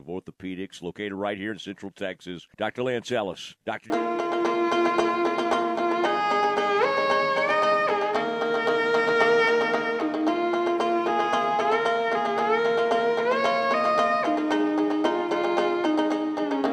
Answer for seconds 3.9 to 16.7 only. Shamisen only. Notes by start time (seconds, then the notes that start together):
3.92 A#3 F4
4.19 A#3 F4
4.32 A#3 F4
4.45 A#3 F4
4.71 A#3 F4
4.85 A#3 F4
4.98 A#3 F4
5.25 A#3 F4
5.38 A#3 F4
5.51 A#3 F4
5.77 A#3 F4
5.91 A#3 F4
6.04 G#3 D#4
6.30 G#3 D#4
6.43 G#3 D#4
6.57 G#3 D#4
6.83 G#3 D#4
6.97 G#3 D#4
7.10 G#3 D#4
7.36 G#3 D#4
7.49 G#3 D#4
7.62 G#3 D#4
7.89 G#3 D#4
8.01 G#3 D#4
8.15 D#3 A#3
8.41 D#3 A#3
8.54 D#3 A#3
8.67 D#3 A#3
8.94 D#3 A#3
9.07 D#3 A#3
9.20 D#3 A#3
9.47 D#3 A#3
9.61 D#3 A#3
9.73 D#3 A#3
10.00 D#3 A#3
10.14 D#3 A#3
10.27 A#3 F4
10.53 A#3 F4
10.66 A#3 F4
10.80 A#3 F4
11.06 A#3 F4
11.19 A#3 F4
11.33 A#3 F4
11.59 A#3 F4
11.72 A#3 F4
11.85 A#3 F4
12.11 A#3 F4
12.25 A#3 F4
12.38 A#3 F4
12.65 A#3 F4
12.77 A#3 F4
12.91 A#3 F4
13.17 A#3 F4
13.31 A#3 F4
13.44 A#3 F4
13.71 A#3 F4
13.84 A#3 F4
13.98 A#3 F4
14.24 A#3 F4
14.37 A#3 F4
14.51 G#3 D#4
14.78 G#3 D#4
14.90 G#3 D#4
15.04 G#3 D#4
15.31 G#3 D#4
15.43 G#3 D#4
15.57 G#3 D#4
15.84 G#3 D#4
15.97 G#3 D#4
16.10 G#3 D#4
16.37 G#3 D#4
16.51 G#3 D#4
16.64 D#3 A#3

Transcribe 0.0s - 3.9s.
of orthopedics, located right here in Central Texas. Dr. Lance Ellis, Dr.